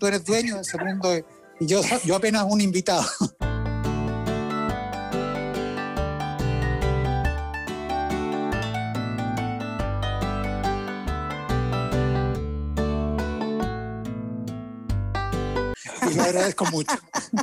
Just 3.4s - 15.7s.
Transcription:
Already playing: A3 D4
3.41 A1 A2 D4 C5
3.66 D4
3.84 D3 A3 D4 F#4
4.07 D4 F#4
4.26 D3 A3 D4 F#4 D5
4.50 D4 E5
4.69 G1 G2 B3 F#5
4.92 D4 G5
5.11 D3 G3 B3 G4 E5
5.35 D4 F#5
5.54 D3 G3 B3 G4 G5
5.77 G4 A5
5.96 D2 D3 G3 D5
6.20 B3 G5
6.39 B1 D3 G3 B3 D4 G4
6.62 B3 A#5
6.81 C2 D3 G3 B3 G4 B5
7.04 B3 G4 G5
7.24 D2 D3 D4 A5
7.38 G5
7.54 A5
7.67 D3 A3 D4 F#4 B5
7.89 D4 F#4 G5
8.10 D3 A3 D4 F#4 F#5
8.32 D4 G5
8.52 A1 A2 G3 A5
8.62 A3
8.74 F#5
8.95 B2 D4 E5
9.18 D4 G5
9.37 A2 A3 F#5
9.60 D4 E5
9.79 G1 G2 G3 D5
10.02 B3 D#5
10.21 D3 G3 B3 G4 E5
10.44 D4 F#5
10.63 D3 G3 B3 G4 G5
10.87 B3 F#5
11.06 D2 D3 B3 E5
11.30 D4 C5
11.49 B1 D3 G3 B3 G4 D5
11.72 G3 E5
11.91 C2 D3 G3 B3 D4 G4 D5
12.15 G4
12.35 D2 D3
12.77 D3 A3 D4 F#4 D5
13.18 D3 A3 D4 F#4 B4
13.41 A4
13.60 A1 A2 F#4
14.05 B2
14.48 A2
14.89 G1 G2
15.15 G4
15.32 D3 G3 B3 G4
15.55 B3 G4 B4

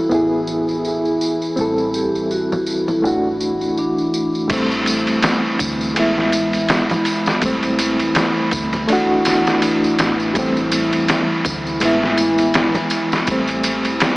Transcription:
Already playing: E3 G3 C4 E4 A4
0.09 A1 B3 E4, tambourine
0.14 G#4
0.47 tambourine
0.69 tambourine
0.85 tambourine
1.05 tambourine
1.21 tambourine
1.42 tambourine
1.56 A1 G3 C4, tambourine
1.61 A4
1.78 tambourine
1.94 G4, tambourine
2.15 tambourine
2.31 F#4, tambourine
2.52 tambourine, low conga
2.66 tambourine
2.88 E4, tambourine, low conga
3.02 A1 A3 D4, tambourine
3.07 F#4
3.40 tambourine
3.61 tambourine
3.77 D4, tambourine
3.98 tambourine
4.14 tambourine
4.35 tambourine
4.48 A1 E3 G3 A3 E4, kick, crash, ride, tambourine
4.53 C4
4.71 tambourine
4.86 ride, tambourine
5.07 E1, ride, tambourine
5.22 snare, ride, tambourine
5.59 D2, kick, ride, tambourine
5.81 tambourine
5.94 A1 G#3 B3, ride, tambourine
5.99 E4
6.18 snare
6.32 ride, tambourine
6.53 ride, tambourine
6.69 snare, ride, tambourine
6.90 ride, tambourine, low conga
7.05 ride, tambourine
7.26 snare, tambourine
7.40 A1 G3 A3, kick, ride, tambourine
7.45 C4
7.63 ride, tambourine
7.79 ride, tambourine
7.99 E1, ride, tambourine
8.15 snare, ride, tambourine
8.51 D2, kick, ride, tambourine
8.73 ride, tambourine, low conga
8.87 A3 D4, ride, tambourine
8.92 F#4
9.25 snare, ride, tambourine
9.47 snare, tambourine
9.62 ride, tambourine
9.84 tambourine
9.99 A1, snare, ride, tambourine
10.20 tambourine
10.34 A1 G3 A3, kick, ride, tambourine
10.39 C4
10.57 tambourine
10.72 ride, tambourine
10.92 E1, ride, tambourine
11.08 snare, ride, tambourine
11.45 D2, kick, ride, tambourine
11.67 tambourine
11.80 A1 G#3 B3, ride, tambourine
11.85 E4
12.04 snare
12.18 ride, tambourine
12.38 ride, tambourine
12.54 snare, ride, tambourine
12.74 ride, tambourine, low conga
12.90 ride, tambourine
13.12 snare, tambourine
13.26 A1 G3 A3, kick, ride, tambourine
13.31 C4
13.47 ride, tambourine
13.63 ride, tambourine
13.85 E1, ride, tambourine
14.00 snare, ride, tambourine

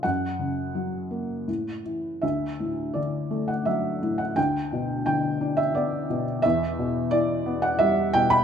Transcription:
0.03 F#2 F#5
0.39 C#3
0.75 F#3
1.11 A#3
1.48 A2
1.85 E3
2.22 D2 E5
2.60 A2
2.94 D3 D5
3.31 A3
3.48 F#5
3.65 F#3 E5
4.03 A2
4.18 F#5
4.36 D2 G5
4.73 B2
5.06 D3 G5
5.41 D4
5.57 E5
5.75 B3 D5
6.10 B2
6.42 E2 E5
6.79 B2
7.11 E3 D5
7.46 B3
7.62 F#5
7.79 G3 E5
8.13 B2 G5
8.30 B5

